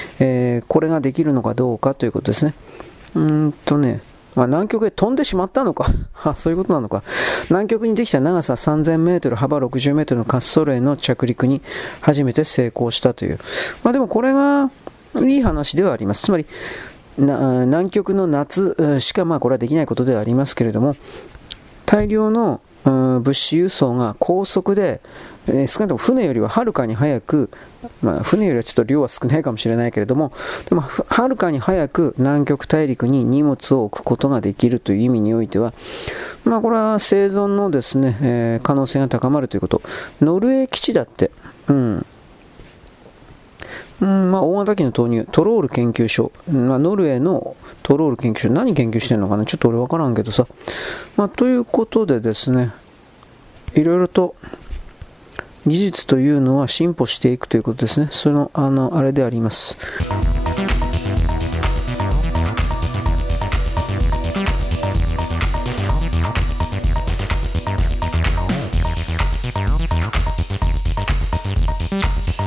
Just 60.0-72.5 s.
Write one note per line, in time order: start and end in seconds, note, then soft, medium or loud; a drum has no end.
60.00 68.69 B2 medium
60.00 68.69 B3 medium
60.00 68.69 E4 medium
60.00 61.13 E5 medium
60.11 60.20 G2 medium
60.11 snare soft
60.11 closed hi-hat medium
60.11 cowbell medium
60.22 60.32 E2 medium
60.22 kick loud
60.22 closed hi-hat soft
60.22 ride medium
60.22 shaker medium
60.34 60.38 D2 medium
60.46 60.53 E2 medium
60.46 open hi-hat loud
60.46 cowbell medium
60.46 shaker medium
60.58 60.68 G3 loud
60.58 clap soft
60.58 closed hi-hat medium
60.70 60.74 D2 loud
60.70 kick loud
60.70 snare loud
60.70 clap loud
60.70 open hi-hat medium
60.70 ride medium
60.70 shaker medium
60.82 60.85 D2 medium
60.82 cowbell medium
60.93 60.97 E2 loud
60.93 open hi-hat loud
60.93 open hi-hat medium
61.05 61.15 G2 medium
61.05 snare soft
61.05 closed hi-hat medium
61.17 61.27 E2 loud
61.17 68.69 D5 medium
61.17 kick loud
61.17 closed hi-hat medium
61.17 ride medium
61.17 shaker medium
61.29 61.38 E2 medium
61.29 cowbell medium
61.41 61.47 E2 medium
61.41 open hi-hat loud
61.41 shaker medium
61.52 61.62 E2 medium
61.52 snare soft
61.52 closed hi-hat medium
61.64 61.68 E2 medium
61.64 kick loud
61.64 snare loud
61.64 clap loud
61.64 closed hi-hat medium
61.64 ride medium
61.64 cowbell medium
61.64 shaker medium
61.76 61.80 D2 medium
61.76 snare soft
61.88 61.94 B2 medium
61.88 open hi-hat loud
61.88 shaker medium
62.00 62.13 G2 medium
62.00 snare soft
62.00 closed hi-hat medium
62.00 cowbell medium
62.11 62.21 E3 loud
62.11 kick loud
62.11 closed hi-hat medium
62.11 ride medium
62.11 shaker medium
62.23 62.30 E3 medium
62.23 closed hi-hat soft
62.35 62.48 E2 loud
62.35 open hi-hat loud
62.35 cowbell medium
62.35 shaker medium
62.47 62.53 B2 loud
62.47 clap soft
62.47 closed hi-hat medium
62.59 62.65 E2 loud
62.59 kick loud
62.59 snare loud
62.59 clap loud
62.59 open hi-hat medium
62.59 ride medium
62.59 shaker medium
62.70 62.74 D2 medium
62.70 cowbell medium
62.82 62.86 E2 loud
62.82 open hi-hat loud
62.82 shaker medium
62.94 63.01 G2 medium
62.94 snare soft
62.94 closed hi-hat medium
63.06 63.16 E2 medium
63.06 kick loud
63.06 closed hi-hat medium
63.06 ride medium
63.06 cowbell medium
63.06 shaker medium
63.18 63.22 D2 medium
63.29 63.36 E2 medium
63.29 kick medium
63.29 open hi-hat loud
63.29 shaker medium
63.41 63.48 G2 medium
63.41 snare medium
63.41 closed hi-hat medium
63.41 cowbell medium
63.53 63.57 D2 loud
63.53 kick loud
63.53 snare loud
63.53 clap loud
63.53 closed hi-hat medium
63.53 ride medium
63.53 shaker medium
63.65 63.69 D2 medium
63.65 snare soft
63.77 63.81 E2 loud
63.77 snare soft
63.77 open hi-hat loud
63.77 cowbell medium
63.77 shaker medium
63.89 63.98 G2 medium
63.89 snare soft
63.89 closed hi-hat medium
64.00 64.10 E2 medium
64.00 kick loud
64.00 closed hi-hat medium
64.00 ride medium
64.00 shaker medium
64.12 64.16 D2 medium
64.12 cowbell medium
64.24 64.31 E2 medium
64.24 open hi-hat loud
64.24 shaker medium
64.36 64.46 G3 loud
64.36 clap soft
64.36 closed hi-hat medium
64.48 64.52 D2 loud
64.48 kick loud
64.48 snare loud
64.48 clap loud
64.48 open hi-hat medium
64.48 ride medium
64.48 cowbell medium
64.48 shaker medium
64.59 64.63 D2 medium
64.71 64.75 E2 loud
64.71 open hi-hat loud
64.71 open hi-hat medium
64.83 64.93 G2 medium
64.83 snare soft
64.83 closed hi-hat medium
64.83 cowbell medium
64.95 65.05 E2 loud
64.95 kick loud
64.95 closed hi-hat medium
64.95 ride medium
64.95 shaker medium
65.07 65.16 E2 medium
65.18 65.25 E2 medium
65.18 open hi-hat loud
65.18 cowbell medium
65.18 shaker medium
65.30 65.40 E2 medium
65.30 snare soft
65.30 closed hi-hat medium
65.42 65.46 E2 medium
65.42 kick loud
65.42 snare loud
65.42 clap loud
65.42 closed hi-hat medium
65.42 ride medium
65.42 shaker medium
65.54 65.58 D2 medium
65.54 snare soft
65.54 cowbell medium
65.66 65.72 B2 medium
65.66 snare medium
65.66 open hi-hat loud
65.66 shaker medium
65.72 snare loud
65.72 shaker medium
65.78 65.91 G2 medium
65.78 snare medium
65.78 closed hi-hat medium
65.78 shaker medium
65.84 snare medium
65.84 shaker medium
65.89 65.99 E3 loud
65.89 kick loud
65.89 closed hi-hat medium
65.89 ride medium
65.89 cowbell medium
65.89 shaker medium
66.01 66.08 E3 medium
66.01 closed hi-hat soft
66.13 66.26 E2 loud
66.13 open hi-hat loud
66.13 shaker medium
66.25 66.31 B2 loud
66.25 clap soft
66.25 closed hi-hat medium
66.25 cowbell medium
66.37 66.43 E2 loud
66.37 kick loud
66.37 snare loud
66.37 clap loud
66.37 open hi-hat medium
66.37 ride medium
66.37 shaker medium
66.49 66.52 D2 medium
66.60 66.64 E2 loud
66.60 open hi-hat loud
66.60 cowbell medium
66.60 shaker medium
66.72 66.79 G2 medium
66.72 snare soft
66.72 closed hi-hat medium
66.84 66.94 E2 medium
66.84 kick loud
66.84 closed hi-hat medium
66.84 ride medium
66.84 shaker medium
66.96 67.00 D2 medium
66.96 cowbell medium
67.07 67.14 E2 medium
67.07 kick medium
67.07 snare loud
67.07 open hi-hat loud
67.07 shaker medium
67.19 67.26 G2 medium
67.19 snare loud
67.19 closed hi-hat medium
67.19 shaker medium
67.31 67.35 D2 loud
67.31 kick loud
67.31 snare loud
67.31 clap loud
67.31 closed hi-hat medium
67.31 ride medium
67.31 cowbell medium
67.31 shaker medium
67.43 67.47 D2 medium
67.43 snare soft
67.55 67.59 E2 loud
67.55 open hi-hat loud
67.55 shaker medium
67.67 67.76 G2 medium
67.67 snare soft
67.67 closed hi-hat medium
67.67 cowbell medium
67.78 67.88 E2 medium
67.78 kick loud
67.78 snare loud
67.78 closed hi-hat medium
67.78 ride medium
67.78 shaker medium
67.90 67.94 D2 medium
68.02 68.08 E2 medium
68.02 open hi-hat loud
68.02 cowbell medium
68.02 shaker medium
68.14 68.24 E2 loud
68.14 clap soft
68.14 closed hi-hat medium
68.26 68.39 E2 medium
68.26 kick loud
68.26 snare loud
68.26 clap loud
68.26 open hi-hat medium
68.26 ride medium
68.26 shaker medium
68.37 68.51 F#2 loud
68.37 cowbell medium
68.49 68.63 D3 loud
68.49 snare medium
68.49 open hi-hat medium
68.49 open hi-hat loud
68.61 68.68 E2 medium
68.61 snare medium
68.61 closed hi-hat medium
68.73 68.83 E2 loud
68.73 kick loud
68.73 closed hi-hat medium
68.73 crash loud
68.73 ride medium
68.73 shaker medium
68.85 68.94 E2 medium
68.85 cowbell medium
68.96 69.03 E2 medium
68.96 open hi-hat loud
68.96 shaker medium
69.08 69.18 E2 medium
69.08 snare soft
69.08 closed hi-hat medium
69.20 69.24 E2 medium
69.20 kick loud
69.20 snare loud
69.20 clap loud
69.20 closed hi-hat medium
69.20 ride medium
69.20 cowbell medium
69.20 shaker medium
69.32 69.36 D2 medium
69.32 snare soft
69.44 69.50 B2 medium
69.44 open hi-hat loud
69.44 shaker medium
69.56 69.69 G2 medium
69.56 snare soft
69.56 closed hi-hat medium
69.56 cowbell medium
69.67 69.77 E3 loud
69.67 kick loud
69.67 closed hi-hat medium
69.67 ride medium
69.67 shaker medium
69.79 69.86 E3 medium
69.79 closed hi-hat soft
69.91 70.04 E2 loud
69.91 open hi-hat loud
69.91 cowbell medium
69.91 shaker medium
70.03 70.09 B2 loud
70.03 clap soft
70.03 closed hi-hat medium
70.15 70.21 E2 loud
70.15 kick loud
70.15 snare loud
70.15 clap loud
70.15 open hi-hat medium
70.15 ride medium
70.15 shaker medium
70.26 70.30 D2 medium
70.26 cowbell medium
70.38 70.42 E2 loud
70.38 open hi-hat loud
70.38 shaker medium
70.50 70.57 G2 medium
70.50 snare medium
70.50 closed hi-hat medium
70.62 70.72 E2 medium
70.62 kick loud
70.62 closed hi-hat medium
70.62 ride medium
70.62 cowbell medium
70.62 shaker medium
70.74 70.78 D2 medium
70.85 70.92 E2 medium
70.85 kick medium
70.85 open hi-hat loud
70.85 shaker medium
70.97 71.04 G2 medium
70.97 snare medium
70.97 closed hi-hat medium
70.97 cowbell medium
71.09 71.13 D2 loud
71.09 kick loud
71.09 snare loud
71.09 clap loud
71.09 closed hi-hat medium
71.09 ride medium
71.09 shaker medium
71.21 71.25 D2 medium
71.21 snare soft
71.33 71.37 E2 medium
71.33 snare soft
71.33 open hi-hat loud
71.33 cowbell medium
71.33 shaker medium
71.45 71.54 G2 medium
71.45 snare soft
71.45 closed hi-hat medium
71.56 71.66 E2 medium
71.56 kick loud
71.56 closed hi-hat medium
71.56 ride medium
71.56 shaker medium
71.68 71.72 D2 medium
71.68 cowbell medium
71.80 71.86 E2 medium
71.80 open hi-hat loud
71.80 shaker medium
71.92 72.01 G3 loud
71.92 closed hi-hat medium
72.04 72.07 D2 loud
72.04 kick loud
72.04 snare loud
72.04 clap loud
72.04 open hi-hat medium
72.04 ride medium
72.04 cowbell medium
72.04 shaker medium
72.15 72.19 D2 medium
72.27 72.31 E2 loud
72.27 open hi-hat loud
72.27 open hi-hat medium
72.39 72.46 G2 medium
72.39 snare medium
72.39 closed hi-hat medium
72.39 cowbell medium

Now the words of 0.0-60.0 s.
えー、これができるのかどうかということですね。うんとね、まあ、南極へ飛んでしまったのかそういうことなのか。南極にできた長さ3000メートル、幅60メートルの滑走路への着陸に 初めて成功したという。まあ、でもこれがいい話ではあります。つまり、南極の夏しかまあこれはできないことではありますけれども、大量の物資輸送が高速でえ少なくとも船よりははるかに早く、まあ、船よりはちょっと量は少ないかもしれないけれども、でもはるかに早く南極大陸に荷物を置くことができるという意味においては、まあ、これは生存のですね、えー、可能性が高まるということ。ノルウェー基地だって、うん、うんまあ、大型機の投入、トロール研究所、まあ、ノルウェーのトロール研究所、何研究してるのかな、ちょっと俺分からんけどさ。まあ、ということでですね、いろいろと技術というのは進歩していくということですね。その、あの、あれであります。